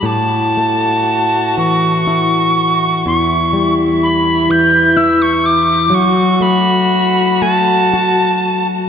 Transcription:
<<
  \new Staff \with { instrumentName = "Tin whistle" } { \time 6/8 \key a \mixolydian \tempo 4. = 40 a''4. cis'''4. | cis'''8. r16 b''8 g'''8 e'''16 cis'''16 d'''8 | cis'''8 b''4 a''4~ a''16 r16 | }
  \new Staff \with { instrumentName = "Cello" } { \time 6/8 \key a \mixolydian fis'2. | e'2. | fis'2. | }
  \new Staff \with { instrumentName = "Nylon-string guitar" } { \clef bass \time 6/8 \key a \mixolydian a,8 a4 e8 e'4 | e,8 g4 e8 e'4 | fis8 a4 a8 fis'4 | }
>>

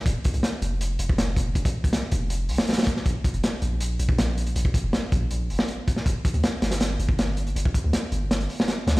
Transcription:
<<
  \new Staff \with { instrumentName = "808-style bass" } { \clef bass \time 4/4 \key f \dorian \tempo 4 = 160 f,,16 r8 c,16 r8 f,,4 f,,4. | f,,16 r8 c,16 r8 f,,4 c,16 r4 r16 | bes,,16 r8 f,,16 r8 bes,,4 bes,,4. | bes,,16 r8 f,,16 r8 bes,,4 f,,16 r4 r16 |
g,,16 r8 d,16 r8 g,,4 g,,4. | g,,16 r8 d,16 r8 g,,4 r4 d,16 r16 | }
  \new DrumStaff \with { instrumentName = "Drums" } \drummode { \time 4/4 <hh bd>8 <hh bd>16 hh16 <hh sn>8 hh8 hh8 hh16 bd16 <hh sn>8 <hh bd>8 | <hh bd>16 <hh bd>8 <hh bd>16 <hh sn>8 <hh bd>8 hh8 hho16 sn16 <hh sn>32 <hh sn>32 <hh sn>32 <hh sn>32 <hh bd>16 sn16 | <hh bd>8 <hh bd>16 hh16 <hh sn>8 hh8 hh8 hh16 bd16 <hh sn>8 hh16 hh16 | hh16 bd16 <hh bd>8 <hh sn>8 <hh bd>8 hh8 hho16 sn16 hh8 <hh bd>16 sn16 |
<hh bd>8 <hh bd>16 hh16 <hh sn>8 <hh sn>16 <hh sn>16 <hh sn>8 hh16 bd16 <hh sn>8 hh16 hh16 | hh16 bd16 <hh bd>8 <hh sn>8 hh8 <hh sn>16 hh16 hho16 sn16 <hh sn>8 <hh sn>8 | }
>>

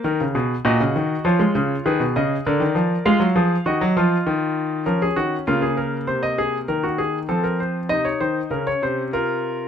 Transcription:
<<
  \new Staff \with { instrumentName = "Grand piano" } { \time 4/4 \key ees \minor \tempo 4 = 99 << { bes'4 ees''4 des''4 ces''8 ees''8 | d''4 f''4 ees''2 | bes'16 aes'16 ges'8 f'16 aes'16 bes'8 c''16 ees''16 aes'8 bes'16 ges'16 aes'8 | a'16 bes'16 c''8 ees''16 des''16 c''8 bes'16 des''16 c''8 bes'4 | } \\ { r8 aes'8 ges'4 f'4 aes'4 | bes'4 f'8 aes'8 ges'8 f'4. | des'4 bes2. | c'4 ees'4 des'4 f'4 | } >> }
  \new Staff \with { instrumentName = "Grand piano" } { \clef bass \time 4/4 \key ees \minor ees16 des16 ces8 bes,16 des16 ees8 f16 aes16 des8 ees16 ces16 des8 | d16 ees16 f8 aes16 ges16 f8 ees16 ges16 f8 ees4 | f8 ees8 des4 c4 ees4 | f4 c8 ees8 des8 c4. | }
>>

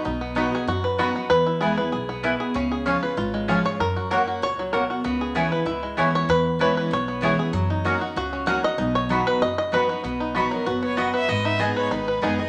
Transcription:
<<
  \new Staff \with { instrumentName = "Fiddle" } { \time 4/4 \key b \major \tempo 4 = 192 r1 | r1 | r1 | r1 |
r1 | r1 | r1 | r1 |
r4. ais'8 b'8 cis''8 dis''8 e''8 | dis''8 e''8 dis''8 cis''8 b'4. dis''8 | }
  \new Staff \with { instrumentName = "Mandolin" } { \time 4/4 \key b \major r4 <b fis' dis'' b''>8 r4. <b fis' dis'' b''>8 r8 | r4 <b e' b' gis''>8 r4. <b e' b' gis''>8 r8 | r4 <cis' eis' cis'' gis''>8 r4. <cis' eis' cis'' gis''>8 r8 | r4 <ais fis' cis'' fis''>8 r4. <ais fis' cis'' fis''>8 r8 |
r4 <b e' cis'' gis''>8 r4. <b e' cis'' gis''>8 r8 | r4 <b e' cis'' gis''>8 r4. <b e' cis'' gis''>8 r8 | r4 <cis' fis' dis'' ais''>8 r4. <cis' fis' dis'' ais''>8 r8 | r4 <b fis' dis'' b''>8 r4. <b fis' dis'' b''>8 r8 |
r4 <b fis' dis'' b''>8 r4. <b fis' dis'' b''>8 r8 | r4 <b gis' dis'' gis''>8 r4. <b gis' dis'' gis''>8 r8 | }
  \new Staff \with { instrumentName = "Five-string banjo" } { \time 4/4 \key b \major << { r4. gis'8 fis'4 fis'4 | b'4 gis'4. r4. | r2. r8 cis''8 | ais'4 ais'4 cis''4 ais'4~ |
ais'8 r2. cis''8 | b'4 b'4 cis''4 gis'4~ | gis'8 r4. fis'4 fis''8 dis''8~ | dis''8 cis''8 r8 b'8 dis''8 dis''8 b'4 |
r1 | r1 | } \\ { dis'8 b8 dis'4. b'4 b8 | r8 e'4 b'8 gis'8 b8 e'8 gis'8 | cis'8 gis'8 cis'8 b'8 eis'8 gis8 gis'4 | r8 fis'4 fis'4 fis4 fis'8 |
b8 gis'8 b8 b'8 e'8 gis8 gis'4 | r4. b'4 b4 gis'8 | fis8 dis'8 fis'8 fis'4 cis'4. | dis'4 dis'4. r4 b8 |
b8 dis'8 fis'8 fis8 fis'8 b8 fis'8 b'8 | b8 dis'8 gis'8 b'8 dis'8 b'8 dis'8 gis'8 | } >> }
  \new Staff \with { instrumentName = "Steel-string acoustic guitar" } { \time 4/4 \key b \major << { r4 <fis b dis' fis'>8 <dis' fis'>8 r4 <fis b dis' fis'>8 <dis' fis'>8 | r4 <e gis b e'>8 <b e'>8 r2 | r4 <eis gis cis' eis'>8 <cis' eis'>8 r4 <eis gis cis' eis'>8 <cis' eis'>8 | r4 <fis ais cis' fis'>4 r2 |
r4 <e b cis' e'>8 <cis' e'>8 r4 <e b cis' e'>4 | r4 <e gis cis' e'>4 r4 <e gis cis' e'>8 <cis' e'>8 | r4 <fis ais dis' fis'>8 <dis' fis'>8 r4 <fis ais dis' fis'>8 <dis' fis'>8 | r4 <fis b dis' fis'>4 r4 <fis b dis' fis'>8 <dis' fis'>8 |
r4 <fis b dis' fis'>8 <dis' fis'>8 r2 | r4 <gis b dis' gis'>4 r4 <gis b dis' gis'>8 <dis' gis'>8 | } \\ { b,2 fis,2 | e,2 ais,4 b,4 | cis2 gis,2 | fis,2 ais,4 b,4 |
cis2 gis,2 | e,2 b,2 | fis2 cis2 | b,2 fis,2 |
b,2 b,4 fis,4 | gis,2 dis2 | } >> }
  \new Staff \with { instrumentName = "Upright bass" } { \clef bass \time 4/4 \key b \major b,,2 fis,2 | e,2 b,,2 | cis,2 gis,,2 | fis,2 cis,2 |
cis,2 cis,4 dis,4 | e,2 b,,2 | fis,2 cis,2 | b,,2 fis,,2 |
b,,2 fis,,2 | gis,,2 gis,,4 fis,,4 | }
>>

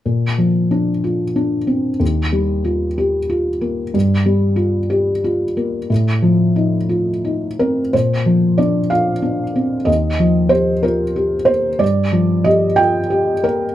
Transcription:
\new Staff \with { instrumentName = "Felt piano" } { \time 6/8 \key bes \major \tempo 4. = 61 << { r2. | r2. | r2. | r2 r8 bes'8 |
c''4 d''8 f''4. | ees''4 c''8 bes'4 c''8 | d''4 ees''8 g''4 bes'8 | } \\ { bes,8 f8 d'8 f'8 d'8 c'8 | ees,8 g8 f'8 g'8 f'8 bes8 | g,8 g8 f'8 g'8 f'8 bes8 | a,8 f8 ees'8 f'8 ees'8 c'8 |
bes,8 f8 d'8 f'8 d'8 c'8 | ees,8 f8 g'8 f'8 g'8 bes8 | g,8 f8 g'8 f'8 g'8 bes8 | } >> }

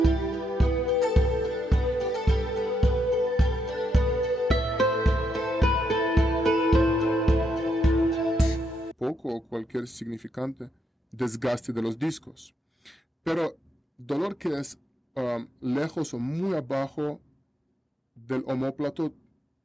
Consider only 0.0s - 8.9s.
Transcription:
<<
  \new Staff \with { instrumentName = "Nylon-string guitar" } { \time 4/4 \key g \major \tempo 4 = 108 r1 | r1 | e''8 c''4 c''8 b'8 a'4 b'8 | c''2. r4 | }
  \new Staff \with { instrumentName = "Twelve-string acoustic guitar" } { \time 4/4 \key g \major g8 b8 b8 g'16 a'16 g8 d'8 b8 g'16 a'16 | g8 b8 b8 a'8 g8 d'8 b8 a'8 | a,8 c'8 e8 a'8 a,8 e'8 e8 a'8 | a,8 c'8 e8 a'8 a,8 e'8 r4 | }
  \new DrumStaff \with { instrumentName = "Drums" } \drummode { \time 4/4 bd4 bd4 bd4 bd4 | bd4 bd4 bd4 bd4 | bd4 bd4 bd4 bd4 | bd4 bd4 bd4 <cymc bd>4 | }
>>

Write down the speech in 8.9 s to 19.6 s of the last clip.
poco o cualquier significante desgaste de los discos. Pero dolor que es um, lejos o muy abajo del homóplato